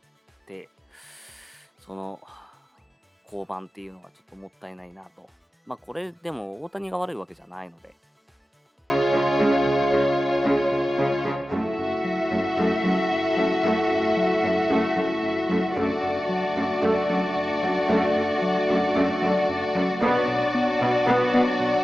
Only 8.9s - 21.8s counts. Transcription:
Already playing: sub bass C#2, analog synth bass C#3, trombone section C#3 G#3, french horn section C#4 F4, violin section F4 C#5
9.13 double bass section C#2, cello section C#3, analog synth bass C#3, viola section F3
9.39 double bass section C#2, analog synth bass C#2, cello section C#3, viola section G#3
9.66 analog synth bass C#3
9.92 double bass section C#2, analog synth bass C#2, viola section C#3, cello section C#3
10.19 analog synth bass C#2
10.45 double bass section C#2, analog synth bass C#2, cello section C#3, viola section G#3
10.72 analog synth bass C#3
10.98 double bass section C#2, viola section C#3, analog synth bass C#3, cello section C#3
11.25 double bass section C#2, analog synth bass C#3, cello section C#3, viola section F3
11.50 sub bass F#1, analog synth bass F#2, cello section F#2, french horn section A3 E4, viola section A3, violin section F#4 E5, taiko
11.78 analog synth bass F#2
12.04 analog synth bass F#3
12.31 cello section F#2, analog synth bass F#2, viola section A3
12.57 analog synth bass F#2, cello section F#2, viola section A3
12.83 cello section F#2, analog synth bass F#3, viola section A3
13.10 analog synth bass F#2
13.37 cello section F#2, analog synth bass F#3, viola section A3
13.63 analog synth bass F#2, cello section F#2, viola section A3
13.90 analog synth bass F#2
14.17 analog synth bass F#3
14.43 analog synth bass F#2, cello section F#2, viola section A3
14.70 analog synth bass F#2, cello section F#2, viola section A3
14.96 cello section F#2, analog synth bass F#3, viola section A3
15.23 analog synth bass F#2
15.49 cello section F#2, analog synth bass F#3, viola section A3
15.75 sub bass F#1, analog synth bass F#2, cello section F#2, viola section A3, french horn section A3 D4, violin section F#4 D5, taiko
16.03 analog synth bass F#2
16.29 analog synth bass F#3
16.56 analog synth bass F#2, cello section F#2, viola section A3, taiko
16.83 cello section F#2, analog synth bass F#2, viola section A3
17.09 cello section F#2, analog synth bass F#3, viola section A3
17.36 analog synth bass F#2
17.63 cello section F#2, analog synth bass F#3, viola section A3
17.89 analog synth bass F#2, cello section F#2, viola section A3
18.15 analog synth bass F#2
18.42 analog synth bass F#3
18.69 analog synth bass F#2, cello section F#2, viola section A3
18.96 analog synth bass F#2, cello section F#2, viola section A3
19.22 cello section F#2, analog synth bass F#3, viola section A3
19.48 analog synth bass F#2
19.75 cello section F#2, analog synth bass F#3, viola section A3
20.01 sub bass B1, analog synth bass B2, cello section B2, french horn section F#3 D4, viola section B3, violin section F#4 D5, taiko
20.28 analog synth bass B2
20.54 analog synth bass B3
20.81 analog synth bass B2, cello section B2, viola section B3
21.07 cello section B2, analog synth bass B2, viola section B3
21.34 cello section B2, viola section B3, analog synth bass B3
21.60 analog synth bass B2

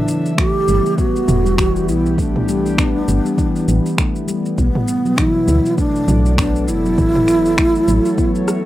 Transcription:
Already playing: analog synth pad C#3 E3 A4 E5, ney D4
0.08 shaker
0.26 shaker
0.32 analog synth pad B3
0.38 handpan A3, ney G4, finger snap, kick, shaker
0.68 fm bass G1, handpan G3, shaker
0.86 shaker
0.98 handpan B3, ney F#4, kick, shaker
1.08 analog synth pad G4
1.16 shaker
1.28 fm bass E1, mid tom, shaker
1.45 handpan G3, shaker
1.58 handpan E3, finger snap, kick, shaker
1.76 shaker
1.88 fm bass B1, ney E4, shaker
2.06 shaker
2.18 handpan A3, ney D4, kick, shaker
2.36 mid tom
2.48 handpan G3, shaker
2.66 shaker
2.78 handpan B3, finger snap, kick, shaker
3.08 fm bass G1, shaker
3.25 handpan G3, shaker
3.38 handpan E3, kick, shaker
3.56 shaker
3.68 fm bass A1, shaker
3.86 shaker
3.97 handpan A3, finger snap, kick, shaker
4.16 shaker
4.28 handpan G3, shaker
4.46 shaker
4.58 fm bass B1, analog synth pad B2, handpan B3, ney B3, kick, shaker
4.75 mid tom
4.88 shaker
5.05 handpan F#3, shaker
5.18 handpan E3, ney D#4, finger snap, kick, shaker
5.29 ney E4
5.48 fm bass D2, shaker
5.66 analog synth pad A4 D5, shaker
5.78 handpan A3, ney D4, kick, shaker
5.96 shaker
6.08 fm bass B1, handpan F#3, mid tom, shaker
6.26 shaker
6.38 handpan B3, ney D4, finger snap, kick, shaker
6.56 shaker
6.68 fm bass F#1, ney E4, shaker
6.85 handpan F#3, shaker
6.98 handpan E3, analog synth pad F#3, kick, mid tom, shaker
7.15 mid tom
7.28 finger snap, shaker
7.33 analog synth pad C#5
7.45 shaker
7.58 handpan A3, finger snap, kick, shaker
7.75 shaker
7.88 fm bass A1, handpan F#3, shaker
8.05 analog synth pad E5, shaker
8.18 handpan B3, kick, shaker
8.35 shaker
8.48 cross-stick, shaker

